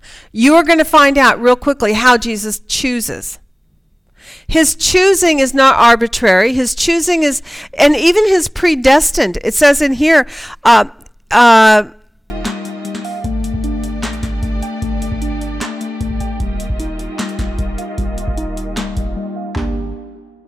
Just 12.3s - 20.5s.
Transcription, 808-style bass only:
12.30 12.45 D#1 loud
13.24 13.53 G1 loud
13.54 14.05 G1 loud
14.03 14.22 A1 loud
14.23 14.42 G1 loud
14.43 14.62 G1 loud
14.82 15.11 G1 loud
15.12 15.59 G1 loud
16.01 16.20 G1 loud
16.40 16.69 D#1 loud
16.70 17.08 D#1 loud
17.39 17.58 D#1 loud
17.59 17.78 D#1 loud
17.98 18.26 D#1 loud
18.28 18.78 D#1 loud
18.77 18.96 D1 loud
18.97 19.16 D#1 loud
19.56 19.93 G1 loud

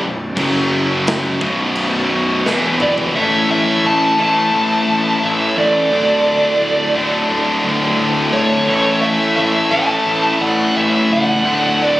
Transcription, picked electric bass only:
0.02 0.35 B0 medium
0.37 1.37 F#1 medium
1.41 2.41 B0 medium
2.46 3.15 E1 medium
3.15 3.66 A1 medium
3.85 4.10 A1 medium
4.19 4.44 A1 medium
4.54 4.79 A1 medium
4.88 5.13 A1 medium
5.23 5.48 A1 medium
5.58 5.83 A1 loud
5.92 6.42 D1 medium
6.61 6.86 D1 medium
6.95 7.21 D1 loud
7.30 7.55 D1 medium
7.64 7.89 D1 medium
7.99 8.24 D1 medium
8.33 8.58 D1 loud
8.67 9.18 A1 loud
9.37 9.63 A1 medium
9.71 9.97 A1 loud
10.06 10.32 A1 medium
10.41 10.66 A1 loud
10.76 11.01 A1 medium
11.10 11.35 C#1 loud
11.45 11.95 D1 medium

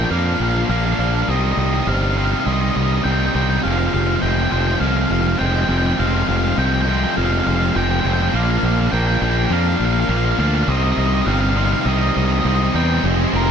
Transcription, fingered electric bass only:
0.10 0.33 F2 medium
0.40 0.63 A#1 medium
0.69 0.92 A#1 medium
0.99 1.22 A#1 medium
1.28 1.51 C2 medium
1.57 1.80 C2 medium
1.87 2.33 G1 medium
2.46 2.69 C2 medium
2.76 2.99 C2 medium
3.05 3.28 C2 medium
3.35 3.57 C2 medium
3.65 3.87 F1 medium
3.94 4.16 F1 medium
4.22 4.46 F1 medium
4.52 4.75 F1 medium
4.81 5.04 C2 medium
5.10 5.33 F1 medium
5.41 5.63 F1 medium
5.69 5.92 F1 medium
5.99 6.22 F1 medium
6.28 6.51 F1 medium
6.57 7.04 C2 medium
7.17 7.40 F1 medium
7.46 7.69 F1 medium
7.76 7.99 F1 medium
8.05 8.28 F1 medium
8.33 8.57 A#1 medium
8.63 8.86 A#1 medium
8.92 9.16 A#1 medium
9.21 9.45 A#1 medium
9.50 9.74 F2 medium
9.80 10.03 A#1 medium
10.09 10.32 A#1 medium
10.38 10.62 D2 medium
10.68 10.91 C2 loud
10.97 11.21 C2 medium
11.26 11.73 G1 medium
11.85 12.09 C2 medium
12.16 12.39 C2 medium
12.45 12.68 C2 medium
12.74 12.97 E2 medium
13.03 13.24 F1 medium
13.33 13.50 F1 medium

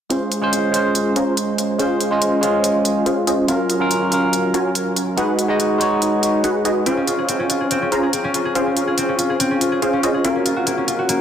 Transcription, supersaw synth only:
0.10 1.14 C#4 medium
0.10 1.14 F4 medium
0.10 1.14 G#4 medium
0.10 1.14 C5 medium
0.10 1.14 F5 medium
1.16 1.34 C#4 loud
1.16 1.34 F4 medium
1.16 1.34 G#4 medium
1.16 1.34 C5 medium
1.16 1.34 A#5 loud
1.79 3.04 C#4 medium
1.79 3.04 F4 medium
1.79 3.04 G#4 medium
1.79 3.04 C5 medium
1.79 3.04 F5 loud
3.06 3.25 C#4 medium
3.06 3.25 F4 medium
3.06 3.25 G#4 medium
3.06 3.25 C5 medium
3.06 3.25 F5 loud
3.27 3.46 C#4 medium
3.27 3.46 F4 medium
3.27 3.46 G#4 medium
3.27 3.46 C5 medium
3.27 3.46 D#5 medium
3.48 4.52 C#4 medium
3.48 4.52 F4 medium
3.48 4.52 F#4 medium
3.48 4.52 A#4 medium
3.48 4.52 F5 medium
4.54 4.72 C#4 loud
4.54 4.72 F4 medium
4.54 4.72 F#4 medium
4.54 4.72 A#4 medium
4.54 4.72 G#5 loud
5.18 6.42 D#4 medium
5.18 6.42 F#4 medium
5.18 6.42 G#4 medium
5.18 6.42 B4 medium
5.18 6.42 F#5 loud
6.44 6.63 D#4 medium
6.44 6.63 F#4 medium
6.44 6.63 G#4 medium
6.44 6.63 B4 medium
6.44 6.63 F#5 loud
6.65 6.84 D#4 medium
6.65 6.84 F#4 medium
6.65 6.84 G#4 medium
6.65 6.84 B4 medium
6.65 6.84 D#5 medium
6.86 7.90 C#4 medium
6.86 7.90 F4 medium
6.86 7.90 G#4 medium
6.86 7.90 C5 medium
6.86 7.90 F5 medium
7.92 8.10 C#4 loud
7.92 8.10 F4 medium
7.92 8.10 G#4 medium
7.92 8.10 C5 medium
7.92 8.10 A#5 loud
8.55 9.80 C#4 medium
8.55 9.80 F4 medium
8.55 9.80 G#4 medium
8.55 9.80 C5 medium
8.55 9.80 F5 loud
9.82 10.01 C#4 loud
9.82 10.01 F4 medium
9.82 10.01 G#4 medium
9.82 10.01 C5 medium
9.82 10.01 F5 loud
10.03 10.22 C#4 medium
10.03 10.22 F4 medium
10.03 10.22 G#4 medium
10.03 10.22 C5 medium
10.03 10.22 D#5 medium
10.25 11.20 C#4 medium
10.25 11.20 F4 medium
10.25 11.20 F#4 medium
10.25 11.20 A#4 medium
10.25 11.20 F5 medium

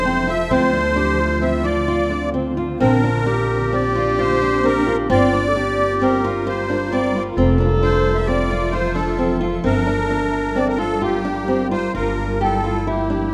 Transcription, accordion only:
0.00 0.31 C5 loud
0.29 0.51 E5 loud
0.50 1.45 C5 loud
1.42 1.65 E5 medium
1.64 2.30 D5 medium
2.80 3.75 A#4 medium
3.73 4.20 D5 medium
4.19 4.66 C5 loud
4.65 4.97 A#4 medium
5.11 6.04 D5 loud
6.02 6.48 A#4 medium
6.47 6.94 C5 medium
6.91 7.23 D5 medium
7.82 8.17 C5 medium
8.15 8.28 E5 medium
8.26 8.74 D5 loud
8.72 8.96 C5 medium
8.95 9.38 A4 medium
9.64 10.58 A#4 medium
10.56 10.68 D5 medium
10.68 10.78 A#4 medium
10.78 11.02 A4 medium
11.02 11.68 G4 medium
11.72 11.93 C5 medium
11.94 12.42 A#4 medium
12.42 12.89 A4 medium
12.88 13.34 G4 medium

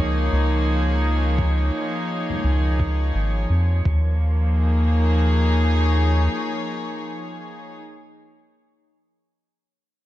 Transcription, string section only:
0.00 3.84 F3 medium
0.00 3.85 A#3 medium
0.00 3.85 D#4 medium
0.00 3.85 G#4 medium
0.00 3.85 C#5 medium
3.86 7.53 F3 medium
3.98 7.65 A#3 medium
4.45 7.79 D#4 medium
4.53 7.79 G#4 medium
4.65 7.80 C#5 medium

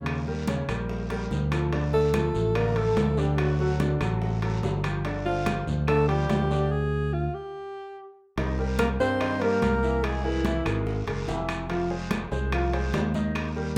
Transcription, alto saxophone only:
1.93 2.57 A4 loud
2.56 2.78 A#4 loud
2.76 3.20 A4 loud
3.18 3.40 G4 medium
3.38 3.59 F#4 medium
3.59 3.98 F#4 medium
5.26 5.64 F4 medium
5.88 6.08 A4 loud
6.08 6.73 G4 loud
6.71 7.15 G#4 loud
7.13 7.36 F4 medium
7.34 8.17 G4 medium
8.79 8.88 A#4 loud
9.00 9.43 C5 loud
9.41 10.05 A#4 loud
10.04 10.26 G#4 medium
10.24 10.87 E4 medium

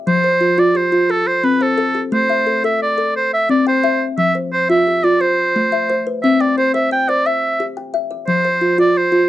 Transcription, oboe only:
0.08 0.61 C5 loud
0.59 0.78 D5 medium
0.76 1.12 C5 medium
1.10 1.28 A4 medium
1.27 1.46 C5 medium
1.44 1.63 B4 medium
1.62 2.00 A4 medium
2.13 2.61 C5 loud
2.65 2.80 E5 medium
2.82 3.14 D5 medium
3.16 3.32 C5 medium
3.33 3.49 E5 loud
3.50 3.66 D5 medium
3.68 4.03 C5 medium
4.18 4.34 E5 loud
4.53 4.68 C5 loud
4.70 5.05 E5 medium
5.04 5.22 D5 medium
5.21 6.06 C5 medium
6.23 6.42 E5 loud
6.41 6.57 D5 medium
6.57 6.73 C5 loud
6.74 6.90 E5 medium
6.92 7.10 G5 medium
7.09 7.28 D5 loud
7.26 7.64 E5 medium
8.28 8.75 C5 loud
8.80 8.99 D5 medium
8.97 9.28 C5 medium

